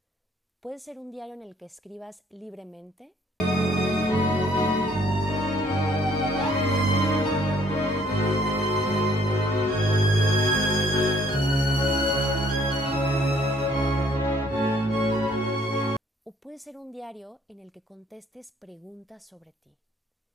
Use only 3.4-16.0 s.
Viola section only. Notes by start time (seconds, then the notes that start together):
Already playing: A3 D#4
3.72 A3 D#4
4.50 A3 D#4
5.26 C#4 D#4
6.06 C#4 D#4
6.88 C#4 D#4
7.66 C#4 D#4
8.05 C4 F#4
8.44 C4 F#4
9.26 C4 F#4
10.12 C4 F#4
10.92 C4 F#4
11.72 C#4 E4
12.52 C#4 E4
13.32 C#4 E4
14.11 C#4 E4
14.52 C#4 F#4
14.92 C#4 F#4
15.71 C#4 F#4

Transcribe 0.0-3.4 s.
Puede ser un diario en el que escribas libremente